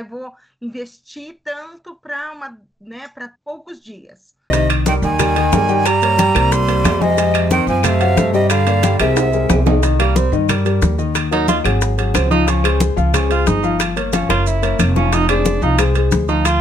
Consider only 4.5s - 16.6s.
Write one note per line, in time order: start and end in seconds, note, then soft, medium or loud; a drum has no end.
4.50 4.97 C2 medium
4.50 4.68 C3 medium
4.50 4.80 D#3 medium
4.50 4.80 D#4 medium
4.50 4.68 D#5 medium
4.50 4.80 D#5 medium
4.50 high bongo medium
4.50 high conga soft
4.50 high timbale medium
4.50 maracas medium
4.70 high conga soft
4.70 high timbale loud
4.70 claves medium
4.70 maracas soft
4.86 4.94 D#3 medium
4.86 5.13 G3 medium
4.86 5.13 G4 medium
4.86 5.14 A#4 medium
4.86 4.94 G5 medium
4.86 high bongo medium
4.86 high conga loud
4.86 maracas medium
5.02 5.49 D#2 medium
5.02 5.88 D#3 medium
5.02 5.88 G#5 loud
5.02 high conga soft
5.02 maracas soft
5.19 5.33 G3 medium
5.19 5.33 G4 medium
5.19 5.33 A#4 medium
5.19 high bongo medium
5.19 high conga soft
5.19 low conga medium
5.19 high timbale loud
5.19 claves medium
5.19 maracas medium
5.36 5.50 D#3 medium
5.36 5.50 D#4 medium
5.36 5.50 D#5 medium
5.36 high conga soft
5.36 high timbale medium
5.36 maracas soft
5.52 6.29 G2 medium
5.52 5.66 G3 medium
5.52 5.66 G4 medium
5.52 5.67 A#4 medium
5.52 high bongo medium
5.52 low bongo medium
5.52 high conga medium
5.52 low timbale medium
5.52 maracas medium
5.69 5.96 G3 medium
5.69 5.96 G4 medium
5.69 5.96 G5 medium
5.69 high conga soft
5.69 maracas soft
5.85 6.52 G3 loud
5.85 6.54 A#5 loud
5.85 high bongo medium
5.85 high conga soft
5.85 high timbale medium
5.85 claves medium
5.85 maracas medium
6.02 6.16 A#3 medium
6.02 6.16 A#4 medium
6.02 6.16 C#5 medium
6.02 high conga soft
6.02 high timbale medium
6.02 maracas soft
6.18 6.32 G3 medium
6.18 6.32 G4 medium
6.18 6.32 G5 medium
6.18 high bongo medium
6.18 high conga loud
6.18 high timbale medium
6.18 maracas medium
6.34 6.81 C2 loud
6.34 6.62 A#3 medium
6.34 6.62 A#4 medium
6.34 6.62 C5 medium
6.34 high bongo soft
6.34 high conga soft
6.34 high timbale loud
6.34 claves medium
6.34 maracas soft
6.52 7.04 G3 loud
6.52 7.03 C6 loud
6.52 high bongo medium
6.52 high conga soft
6.52 maracas medium
6.68 6.95 A#3 medium
6.68 6.95 A#4 medium
6.68 6.96 C5 medium
6.68 high bongo soft
6.68 high conga soft
6.68 high timbale medium
6.68 maracas soft
6.84 7.62 F2 medium
6.84 high bongo medium
6.84 low bongo medium
6.84 high conga medium
6.84 high timbale medium
6.84 low timbale medium
6.84 claves medium
6.84 maracas medium
7.01 7.51 C3 medium
7.01 7.15 G#3 medium
7.01 7.15 G#4 medium
7.01 7.51 D#5 loud
7.01 7.15 G#5 loud
7.01 high bongo soft
7.01 high conga medium
7.01 maracas soft
7.17 7.45 G#3 medium
7.17 7.45 G#4 medium
7.17 7.45 G#5 medium
7.17 high bongo medium
7.17 high conga soft
7.17 high timbale medium
7.17 maracas medium
7.34 high conga soft
7.34 high timbale loud
7.34 claves medium
7.34 maracas soft
7.51 7.67 D#3 medium
7.51 7.78 C4 medium
7.51 7.78 C5 medium
7.51 7.78 D#5 medium
7.51 7.67 G5 loud
7.51 high bongo medium
7.51 high conga medium
7.51 maracas medium
7.67 8.13 F#2 medium
7.67 7.87 F3 medium
7.67 7.86 G#5 loud
7.67 high conga soft
7.67 maracas soft
7.83 8.34 C3 medium
7.83 7.97 A3 medium
7.83 7.98 A4 medium
7.83 7.98 C5 medium
7.83 8.33 F5 loud
7.83 high bongo medium
7.83 high conga soft
7.83 low conga medium
7.83 high timbale loud
7.83 claves medium
7.83 maracas medium
8.00 8.14 F#3 medium
8.00 8.14 F#4 medium
8.00 8.14 F#5 medium
8.00 high conga soft
8.00 high timbale medium
8.00 maracas soft
8.17 8.94 G2 medium
8.17 8.31 A3 medium
8.17 8.31 A4 medium
8.17 8.31 C5 medium
8.17 high bongo medium
8.17 low bongo medium
8.17 high conga medium
8.17 maracas medium
8.33 8.49 C3 medium
8.33 8.61 G3 medium
8.33 8.61 G4 medium
8.33 8.49 D#5 medium
8.33 8.61 G5 medium
8.33 high conga soft
8.33 maracas soft
8.50 8.97 D3 medium
8.50 8.96 F5 medium
8.50 high bongo medium
8.50 high conga soft
8.50 high timbale medium
8.50 claves medium
8.50 maracas medium
8.66 8.80 A#3 medium
8.66 8.80 A#4 medium
8.66 8.81 D5 medium
8.66 high conga soft
8.66 high timbale medium
8.66 maracas soft
8.83 8.97 G3 medium
8.83 8.97 G4 medium
8.83 8.97 G5 medium
8.83 high bongo medium
8.83 high conga loud
8.83 high timbale medium
8.83 maracas medium
9.00 9.46 C2 medium
9.00 9.62 C3 medium
9.00 9.27 G#3 medium
9.00 9.27 G#4 medium
9.00 9.27 A#4 medium
9.00 9.62 E5 medium
9.00 high bongo soft
9.00 high conga soft
9.00 high timbale loud
9.00 claves medium
9.00 maracas soft
9.17 high bongo medium
9.17 high conga soft
9.17 high timbale medium
9.17 maracas medium
9.33 9.60 G#3 medium
9.33 9.60 G#4 medium
9.33 9.60 A#4 medium
9.33 high bongo soft
9.33 high conga soft
9.33 maracas soft
9.49 10.27 C2 medium
9.49 high bongo medium
9.49 low bongo medium
9.49 high conga medium
9.49 low timbale medium
9.49 claves medium
9.49 maracas medium
9.66 9.80 D#3 medium
9.66 9.80 D#4 medium
9.66 9.80 D#5 medium
9.66 high bongo soft
9.66 high conga medium
9.66 low timbale loud
9.66 maracas soft
9.82 9.96 D#3 medium
9.82 9.96 D#4 medium
9.82 9.96 D#5 medium
9.82 high bongo medium
9.82 high conga soft
9.82 high timbale medium
9.82 maracas medium
9.99 10.26 G3 medium
9.99 10.18 A#3 medium
9.99 10.27 G4 medium
9.99 10.27 A#4 medium
9.99 high conga soft
9.99 high timbale medium
9.99 claves medium
9.99 maracas soft
10.16 10.33 C4 medium
10.16 high bongo medium
10.16 high conga medium
10.16 maracas medium
10.32 10.78 G2 medium
10.32 10.46 D#3 medium
10.32 10.46 D#4 medium
10.32 10.46 D#5 medium
10.32 high conga soft
10.32 maracas soft
10.49 10.62 G3 medium
10.49 10.63 G4 medium
10.49 10.63 A#4 medium
10.49 high bongo medium
10.49 high conga soft
10.49 low conga medium
10.49 high timbale medium
10.49 claves medium
10.49 maracas medium
10.65 10.92 G3 medium
10.65 10.93 G4 medium
10.65 10.93 A#4 medium
10.65 high conga soft
10.65 high timbale medium
10.65 maracas soft
10.82 11.59 D#2 medium
10.82 high bongo medium
10.82 low bongo medium
10.82 high conga medium
10.82 maracas medium
10.98 11.26 D#3 medium
10.98 11.26 D#4 medium
10.98 11.26 D#5 medium
10.98 high conga soft
10.98 maracas soft
11.15 high bongo medium
11.15 high conga soft
11.15 high timbale medium
11.15 claves medium
11.15 maracas medium
11.31 11.45 F#3 medium
11.31 11.48 D#4 medium
11.31 11.45 F#4 medium
11.31 11.45 A#4 medium
11.31 high conga soft
11.31 high timbale medium
11.31 maracas soft
11.48 11.62 D#3 medium
11.48 11.62 D#4 medium
11.48 11.58 F4 loud
11.48 11.62 D#5 medium
11.48 high bongo medium
11.48 high conga medium
11.48 high timbale medium
11.48 maracas medium
11.64 12.11 G#1 medium
11.64 11.92 F#3 medium
11.64 11.92 F#4 medium
11.64 11.92 G#4 medium
11.64 high bongo soft
11.64 high conga soft
11.64 high timbale medium
11.64 claves medium
11.64 maracas soft
11.81 high bongo medium
11.81 high conga soft
11.81 maracas medium
11.98 12.25 F#3 medium
11.98 12.25 F#4 medium
11.98 12.25 G#4 medium
11.98 high bongo soft
11.98 high conga soft
11.98 high timbale medium
11.98 maracas soft
12.14 12.92 C#2 medium
12.14 12.30 C4 medium
12.14 high bongo medium
12.14 low bongo medium
12.14 high conga medium
12.14 high timbale medium
12.14 claves medium
12.14 maracas medium
12.30 12.44 F3 medium
12.30 12.50 D#4 loud
12.30 12.44 F4 medium
12.30 12.45 F5 medium
12.30 high bongo soft
12.30 high conga medium
12.30 maracas soft
12.47 12.61 F3 medium
12.47 12.81 C#4 medium
12.47 12.61 F4 medium
12.47 12.61 F5 medium
12.47 high bongo medium
12.47 high timbale medium
12.47 maracas medium
12.63 12.91 G#3 medium
12.63 12.91 G#4 medium
12.63 12.91 C5 medium
12.63 high conga soft
12.63 high timbale loud
12.63 claves medium
12.63 maracas soft
12.80 high bongo medium
12.80 high conga medium
12.80 maracas medium
12.96 13.43 C#2 medium
12.96 13.10 F3 medium
12.96 13.11 F4 medium
12.96 13.11 F5 medium
12.96 high conga soft
12.96 maracas soft
13.13 13.27 G#3 medium
13.13 13.30 C#4 medium
13.13 13.27 G#4 medium
13.13 13.27 C5 medium
13.13 high bongo medium
13.13 high conga soft
13.13 low conga medium
13.13 high timbale loud
13.13 claves medium
13.13 maracas medium
13.29 13.57 G#3 medium
13.29 13.49 F4 loud
13.29 13.57 G#4 medium
13.29 13.57 C5 medium
13.29 high conga soft
13.29 high timbale medium
13.29 maracas soft
13.47 14.24 G1 medium
13.47 13.80 D#4 medium
13.47 high bongo medium
13.47 low bongo medium
13.47 high conga medium
13.47 maracas medium
13.63 13.90 F3 medium
13.63 13.91 F4 medium
13.63 13.91 F5 medium
13.63 high conga soft
13.63 maracas soft
13.80 high bongo medium
13.80 high conga soft
13.80 high timbale medium
13.80 claves medium
13.80 maracas medium
13.96 14.10 A#3 medium
13.96 14.10 A#4 medium
13.96 14.10 C#5 medium
13.96 high conga soft
13.96 high timbale medium
13.96 maracas soft
14.13 14.27 F3 medium
14.13 14.29 C#4 medium
14.13 14.27 F4 medium
14.13 14.27 F5 medium
14.13 high bongo medium
14.13 high conga loud
14.13 high timbale medium
14.13 maracas medium
14.29 14.76 F#1 medium
14.29 14.56 A#3 medium
14.29 14.48 F4 loud
14.29 14.57 A#4 medium
14.29 14.57 C#5 medium
14.29 high bongo medium
14.29 high conga soft
14.29 high timbale medium
14.29 claves medium
14.29 maracas soft
14.47 14.80 E4 medium
14.47 high conga soft
14.47 maracas medium
14.62 14.90 A#3 medium
14.62 14.90 A#4 medium
14.62 14.90 C#5 medium
14.62 high conga soft
14.62 high timbale medium
14.62 maracas soft
14.79 15.57 F1 medium
14.79 low bongo medium
14.79 high conga medium
14.79 high timbale loud
14.79 claves medium
14.79 maracas medium
14.95 15.09 F3 medium
14.95 15.14 C#4 loud
14.95 15.10 F4 medium
14.95 15.10 F5 medium
14.95 low bongo medium
14.95 high conga medium
14.95 maracas soft
15.12 15.26 F3 medium
15.12 15.28 D#4 loud
15.12 15.26 F4 medium
15.12 15.26 F5 medium
15.12 high bongo medium
15.12 high conga soft
15.12 high timbale medium
15.12 maracas medium
15.29 15.56 G#3 medium
15.29 15.60 D4 medium
15.29 15.57 G#4 medium
15.29 15.57 C5 medium
15.29 high conga soft
15.29 high timbale loud
15.29 claves medium
15.29 maracas soft
15.45 high bongo medium
15.45 high conga loud
15.45 maracas medium
15.62 16.08 C2 loud
15.62 15.76 F3 medium
15.62 15.78 D#4 loud
15.62 15.76 F4 medium
15.62 15.76 F5 medium
15.62 high conga soft
15.62 maracas soft
15.79 15.92 G#3 medium
15.79 15.93 G#4 medium
15.79 15.93 C5 medium
15.79 high bongo medium
15.79 high conga soft
15.79 low conga medium
15.79 high timbale loud
15.79 claves medium
15.79 maracas medium
15.95 16.23 G#3 medium
15.95 16.23 G#4 medium
15.95 16.23 C5 medium
15.95 high conga soft
15.95 high timbale medium
15.95 maracas soft
16.11 16.60 D2 medium
16.11 high bongo medium
16.11 low bongo medium
16.11 high conga medium
16.11 maracas medium
16.28 16.56 F3 medium
16.28 16.47 D#4 loud
16.28 16.56 F4 medium
16.28 16.56 F5 medium
16.28 high conga soft
16.28 maracas soft
16.45 16.60 F4 loud
16.45 high bongo medium
16.45 high conga soft
16.45 high timbale medium
16.45 claves medium
16.45 maracas medium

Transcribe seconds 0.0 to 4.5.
vou investir tanto para uma, né, para poucos dias.